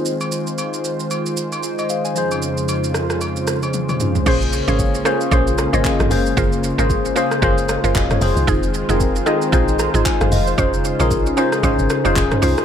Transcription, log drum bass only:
X:1
M:4/4
L:1/16
Q:"Swing 16ths" 1/4=114
K:Bbm
V:1 name="Log drum bass" clef=bass
z16 | z16 | B,,,3 A,,,3 z2 B,,,3 A,,, z A,,, G,,,2 | G,,,3 A,,,3 z2 G,,,3 G,,, F,,,2 F,,, C,, |
F,,,3 F,,,3 z2 B,,,3 A,,, z A,,, F,,,2 | F,,,3 B,,,3 z2 A,,, A,,, z F,,, F,,, z C,, z |]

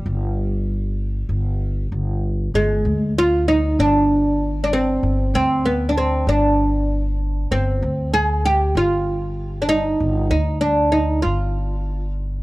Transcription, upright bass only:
X:1
M:4/4
L:1/8
Q:1/4=96
K:none
V:1 name="Upright bass" clef=bass
G,,,4 G,,,2 G,,,2 | G,,, D,,3 G,,,4 | G,,, D,,3 G,,,4 | G,,, D,,3 G,,,4 |
G,,, D,,3 G,,,4 |]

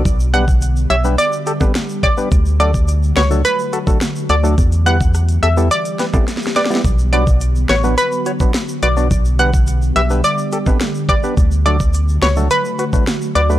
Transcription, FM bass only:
X:1
M:4/4
L:1/8
Q:1/4=106
K:Glyd
V:1 name="FM bass" clef=bass
B,,,3 B,,, z4 | D,,3 C,, z3 D,, | E,,3 E,, z4 | B,,,3 A,,, z3 B,,, |
B,,,3 B,,, z4 | D,,3 C,, z3 D,, |]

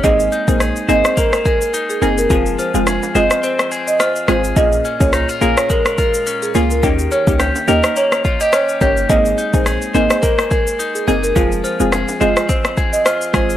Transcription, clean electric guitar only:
X:1
M:4/4
L:1/16
Q:"Swing 16ths" 1/4=106
K:Abmix
V:1 name="Clean electric guitar"
A,2 E2 A2 c2 B,2 A2 E2 A2 | F,2 F2 A2 c2 C2 A2 F2 A2 | B,,2 D2 E F B2 A,2 F2 D2 F2 | E,2 D2 =G2 B2 B,2 F G D2 G2 |
A,2 E2 A2 c2 B,2 A2 E2 A2 | F,2 F2 A2 c2 C2 A2 F2 A2 |]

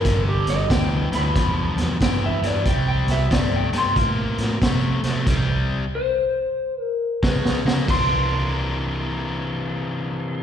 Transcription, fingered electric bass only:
X:1
M:4/4
L:1/8
Q:"Swing" 1/4=92
K:Cmix
V:1 name="Fingered electric bass" clef=bass
G,,, G,,, D,, D,, E,, E,, G,, G,, | C,, C,, G,, G,, A,, A,, C, C, | C,, z4 z _D,, _D, | C,,8 |]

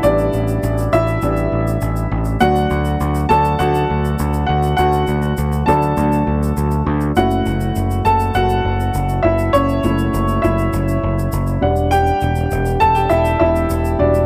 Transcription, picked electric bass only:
X:1
M:4/4
L:1/8
Q:1/4=101
K:D
V:1 name="Picked electric bass" clef=bass
A,,, A,,, A,,, A,,, A,,, A,,, A,,, A,,, | D,, D,, D,, D,, D,, D,, D,, D,, | D,, D,, D,, D,, D,, D,, D,, D,, | F,,, F,,, F,,, F,,, F,,, F,,, F,,, F,,, |
F,,, F,,, F,,, F,,, F,,, F,,, F,,, E,,,- | E,,, E,,, E,,, E,,, E,,, E,,, E,,, E,,, |]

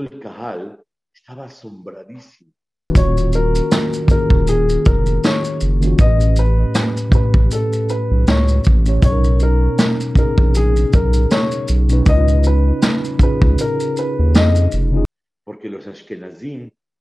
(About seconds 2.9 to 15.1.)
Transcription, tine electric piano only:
X:1
M:4/4
L:1/16
Q:"Swing 16ths" 1/4=79
K:D#m
V:1 name="Tine electric piano"
[D,A,CEF]6 [D,A,CEG]8 z [D,A,CEF] | [=A,,=A,B,C=GB]6 [A,,A,CGB]8 z [A,,A,CGc] | [B,,B,CDGA]6 [C,B,CDG]8 z [B,,B,CDB] | [C,CD=E^EB]6 [C,CDEG]8 z [C,CDEG] |]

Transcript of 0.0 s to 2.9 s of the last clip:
el cajal estaba asombradísimo,